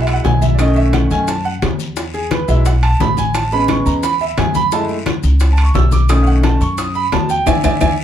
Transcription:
Already playing: upright bass B1, grand piano F#3 G#3 E4
0.02 grand piano E5
0.07 high conga, high timbale, claves, maracas
0.13 grand piano F#5
0.24 upright bass B1, grand piano G#5, high bongo, low bongo, high conga, low timbale, short guiro, maracas
0.42 grand piano E5, high bongo, high conga, short guiro, maracas
0.55 grand piano D#3 D5, high timbale
0.59 grand piano A3 C#4 D#5, high bongo, high conga, long guiro, claves, maracas
0.76 grand piano E5, high conga, maracas
0.93 grand piano F#5, high bongo, high conga, high timbale, low timbale, short guiro, claves, maracas
1.10 upright bass F#2, grand piano D#3 A3 C#4 G#5, short guiro, maracas
1.28 grand piano A5, high bongo, high conga, high timbale, long guiro, maracas
1.45 grand piano F#5, high conga, maracas
1.62 upright bass E2, high bongo, low bongo, high conga, high timbale, low timbale, short guiro, claves, maracas
1.79 short guiro, maracas
1.96 high bongo, high conga, high timbale, long guiro, maracas
2.14 grand piano G#4, high bongo, high conga, maracas
2.31 grand piano B4, high bongo, high conga, high timbale, low timbale, short guiro, claves, maracas
2.48 upright bass B1, grand piano F#3 G#3 E4 E5, high bongo, short guiro, maracas
2.65 grand piano F#5, high bongo, high timbale, long guiro, maracas
2.83 grand piano A5, high conga, high timbale, claves, maracas
3.00 upright bass A1, grand piano B5, high bongo, low bongo, high conga, low timbale, short guiro, maracas
3.17 grand piano G#5, high bongo, high conga, short guiro, maracas
3.34 grand piano A5, high bongo, high conga, high timbale, long guiro, claves, maracas
3.51 grand piano G#3 B3 C#4 B5, high conga, maracas
3.68 grand piano C#6, high bongo, high conga, high timbale, low timbale, short guiro, claves, maracas
3.85 upright bass E2, grand piano A#5, short guiro, maracas
4.03 grand piano B5, high bongo, high conga, high timbale, long guiro, maracas
4.20 grand piano E5, high conga, maracas
4.37 upright bass F#2, grand piano G#5, high bongo, low bongo, high conga, high timbale, low timbale, short guiro, claves, maracas
4.54 grand piano B5, high conga, short guiro, maracas
4.72 grand piano G#3 A3 E4 A5, high bongo, high conga, high timbale, long guiro, maracas
4.89 high bongo, high conga, maracas
5.06 high bongo, high conga, high timbale, low timbale, short guiro, claves, maracas
5.23 upright bass C#2, high bongo, high conga, short guiro, maracas
5.40 high bongo, high conga, high timbale, long guiro, maracas
5.53 grand piano A5
5.57 high conga, high timbale, claves, maracas
5.63 grand piano C#6
5.74 upright bass B1, grand piano E6, high bongo, low bongo, high conga, low timbale, short guiro, maracas
5.92 grand piano D6, high bongo, high conga, short guiro, maracas
6.09 grand piano D#3 A3 C#4 D#6, high bongo, high conga, high timbale, long guiro, claves, maracas
6.22 grand piano F5, high conga
6.27 grand piano F#5, maracas
6.43 grand piano A5, high bongo, high conga, high timbale, low timbale, short guiro, claves, maracas
6.60 upright bass F#2, grand piano C#6, short guiro, maracas
6.78 grand piano D#6, high bongo, high conga, high timbale, long guiro, maracas
6.95 grand piano B5, high conga, maracas
7.12 upright bass E2, grand piano A5, high bongo, low bongo, high conga, high timbale, low timbale, short guiro, claves, maracas
7.29 grand piano G5, short guiro, maracas
7.46 upright bass E2, grand piano D5 E5 G#5, high bongo, high conga, high timbale, long guiro, claves, maracas
7.63 upright bass E2, grand piano D5 E5 G#5, high bongo, high conga, high timbale, long guiro, claves, maracas
7.81 upright bass E2, grand piano D5 E5 G#5, high bongo, high conga, high timbale, long guiro, claves, maracas

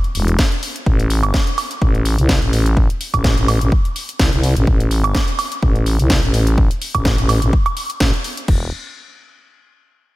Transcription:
0.04 closed hi-hat
0.15 fm bass E1, open hi-hat
0.28 closed hi-hat
0.39 kick, snare
0.52 closed hi-hat
0.63 open hi-hat
0.76 closed hi-hat
0.86 fm bass A1, kick
1.00 closed hi-hat
1.10 open hi-hat
1.23 closed hi-hat, high woodblock
1.34 kick, snare
1.47 closed hi-hat
1.58 open hi-hat, high woodblock
1.71 closed hi-hat
1.82 fm bass A1, kick
1.95 closed hi-hat
2.05 open hi-hat
2.18 fm bass C2, closed hi-hat
2.29 kick, snare
2.42 fm bass A1, closed hi-hat
2.53 open hi-hat
2.66 closed hi-hat
2.77 kick
2.90 closed hi-hat
3.01 open hi-hat
3.14 fm bass A1, kick, closed hi-hat, high woodblock
3.24 kick, snare
3.37 fm bass A1, closed hi-hat
3.48 open hi-hat, high woodblock
3.61 fm bass A1, closed hi-hat
3.72 kick
3.85 closed hi-hat
3.96 open hi-hat
4.09 closed hi-hat
4.19 fm bass C2, kick, snare
4.33 fm bass C2, closed hi-hat
4.43 open hi-hat
4.56 fm bass A1, closed hi-hat
4.67 fm bass A1, kick
4.80 closed hi-hat
4.91 open hi-hat
5.04 closed hi-hat, high woodblock
5.15 kick, snare
5.28 closed hi-hat
5.39 open hi-hat, high woodblock
5.52 closed hi-hat
5.63 fm bass A1, kick
5.76 closed hi-hat
5.86 open hi-hat
5.99 fm bass C2, closed hi-hat
6.10 kick, snare
6.23 fm bass A1, closed hi-hat
6.34 open hi-hat
6.47 closed hi-hat
6.58 kick
6.71 closed hi-hat
6.82 open hi-hat
6.95 fm bass A1, kick, closed hi-hat, high woodblock
7.05 kick, snare
7.18 fm bass A1, closed hi-hat
7.29 open hi-hat, high woodblock
7.42 fm bass A1, closed hi-hat
7.53 kick
7.66 closed hi-hat, high woodblock
7.77 open hi-hat
7.90 closed hi-hat
8.00 fm bass A1, kick, snare
8.14 closed hi-hat
8.24 open hi-hat
8.37 closed hi-hat
8.48 fm bass E1, kick, crash

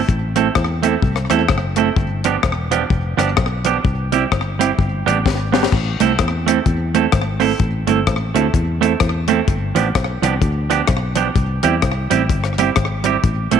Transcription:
0.08 fingered electric bass A1, kick, hi-hat pedal
0.36 clean electric guitar A3 C4 E4 A4, closed hi-hat
0.55 fingered electric bass E2, kick, cross-stick
0.83 clean electric guitar A3 C4 E4 A4, closed hi-hat
1.02 fingered electric bass C2, kick
1.16 cross-stick
1.30 fingered electric bass E2, clean electric guitar A3 C4 E4 A4, cross-stick, closed hi-hat
1.49 fingered electric bass F#1, kick, cross-stick
1.76 clean electric guitar A3 C4 E4 A4, closed hi-hat
1.96 fingered electric bass G1, kick
2.24 clean electric guitar F3 B3 D4 G4, closed hi-hat
2.43 fingered electric bass E1, kick, cross-stick
2.71 clean electric guitar F3 B3 D4 G4, closed hi-hat
2.90 fingered electric bass F1, kick
3.17 fingered electric bass G1, clean electric guitar F3 B3 D4 G4, cross-stick, closed hi-hat
3.36 fingered electric bass B1, muted clean electric guitar stroke, kick, cross-stick
3.65 clean electric guitar F3 B3 D4 G4, closed hi-hat
3.84 fingered electric bass C2, kick
4.12 clean electric guitar G3 C4 E4 G4, closed hi-hat
4.31 fingered electric bass G1, kick, cross-stick
4.59 clean electric guitar G3 C4 E4 G4, closed hi-hat
4.78 fingered electric bass G1, kick
5.06 fingered electric bass A1, clean electric guitar G3 B3 D4 G4, closed hi-hat
5.26 fingered electric bass G#1, kick, snare
5.52 clean electric guitar G3 B3 D4 G4, snare
5.63 snare
5.72 fingered electric bass A1, kick, crash
6.00 fingered electric bass C2, clean electric guitar A3 C4 E4 A4, closed hi-hat
6.19 fingered electric bass E2, kick, cross-stick, closed hi-hat
6.47 clean electric guitar A3 C4 E4 A4, closed hi-hat
6.66 fingered electric bass E2, kick, closed hi-hat
6.95 clean electric guitar A3 C4 E4 A4, closed hi-hat
7.12 fingered electric bass G#1, muted clean electric guitar stroke, kick, cross-stick, closed hi-hat
7.40 clean electric guitar A3 C4 E4 A4, open hi-hat
7.60 fingered electric bass A1, kick, closed hi-hat
7.87 fingered electric bass G1, clean electric guitar A3 C4 E4 A4, closed hi-hat
8.07 fingered electric bass A1, kick, cross-stick, closed hi-hat
8.35 fingered electric bass D2, clean electric guitar A3 C4 E4 A4, closed hi-hat
8.54 fingered electric bass E2, kick, closed hi-hat
8.81 clean electric guitar A3 C4 E4 A4, closed hi-hat
9.00 fingered electric bass E2, kick, cross-stick, closed hi-hat
9.28 clean electric guitar A3 C4 E4 A4, closed hi-hat
9.48 fingered electric bass G1, kick, closed hi-hat
9.75 fingered electric bass A1, clean electric guitar F3 B3 D4 G4, closed hi-hat
9.95 fingered electric bass B1, kick, cross-stick, closed hi-hat
10.22 fingered electric bass C2, clean electric guitar F3 B3 D4 G4, closed hi-hat
10.41 fingered electric bass D2, kick, closed hi-hat
10.70 clean electric guitar F3 B3 D4 G4, closed hi-hat
10.88 fingered electric bass B1, muted clean electric guitar stroke, kick, cross-stick, closed hi-hat
11.16 clean electric guitar F3 B3 D4 G4, closed hi-hat
11.36 fingered electric bass C2, kick, closed hi-hat
11.63 fingered electric bass E2, clean electric guitar G3 C4 E4 G4, closed hi-hat
11.82 fingered electric bass C2, kick, cross-stick, closed hi-hat
12.10 fingered electric bass A1, clean electric guitar G3 C4 E4 G4, closed hi-hat
12.30 fingered electric bass G1, kick, closed hi-hat
12.44 cross-stick
12.58 clean electric guitar G3 C4 E4 G4, closed hi-hat
12.76 fingered electric bass G#1, kick, cross-stick, closed hi-hat
13.04 clean electric guitar G3 C4 E4 G4, closed hi-hat
13.24 fingered electric bass A1, kick, closed hi-hat
13.51 fingered electric bass B1, clean electric guitar A3 C4 E4 A4, closed hi-hat

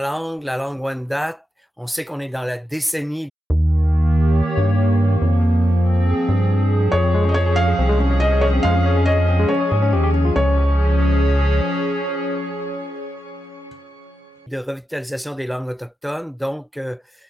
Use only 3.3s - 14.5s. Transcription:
3.50 analog synth bass D#2, analog synth pad D#3
3.74 analog synth pad A#3
4.10 analog synth pad G4
4.27 analog synth pad C#5
4.57 analog synth bass G2
5.21 analog synth bass F2, analog synth pad F3
5.67 analog synth pad C4
5.99 analog synth pad G#4
6.29 analog synth bass G2
6.92 analog synth bass F2, tine electric piano G#4, felt piano C#5
7.04 tine electric piano C4
7.14 tine electric piano G#3
7.25 tine electric piano C#4, felt piano D#5
7.34 felt piano C#5, tine electric piano C#5
7.40 analog synth pad C#4
7.46 tine electric piano G#4
7.56 tine electric piano C#5, felt piano F5
7.68 tine electric piano G#4
7.79 analog synth bass C2, tine electric piano C4
7.89 tine electric piano G#3
8.00 tine electric piano C#4
8.11 tine electric piano C#5
8.20 tine electric piano G#4, felt piano D#5
8.32 tine electric piano C#5
8.41 tine electric piano G#4, felt piano C#5
8.54 tine electric piano C4
8.63 analog synth bass F2, tine electric piano G#3, felt piano F5
8.75 tine electric piano C#4
8.86 tine electric piano C#5
8.97 tine electric piano G#4
9.06 tine electric piano C#5, felt piano D#5
9.18 tine electric piano G#4
9.29 tine electric piano C4
9.39 tine electric piano G#3
9.48 tine electric piano C#4, felt piano C#5
9.61 tine electric piano C#5
9.71 analog synth bass G#2, tine electric piano G#4
9.82 tine electric piano C#4
9.93 analog synth bass D#2, tine electric piano G4
10.04 tine electric piano G4
10.14 tine electric piano C#4
10.25 tine electric piano F4
10.36 analog synth bass C#2, analog synth pad F3, tine electric piano C#4, felt piano C#5
10.42 analog synth pad C#4
10.49 analog synth pad G#4
10.55 analog synth pad C#5

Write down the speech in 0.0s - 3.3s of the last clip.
langue, la langue Wendat. On sait qu'on est dans la décennie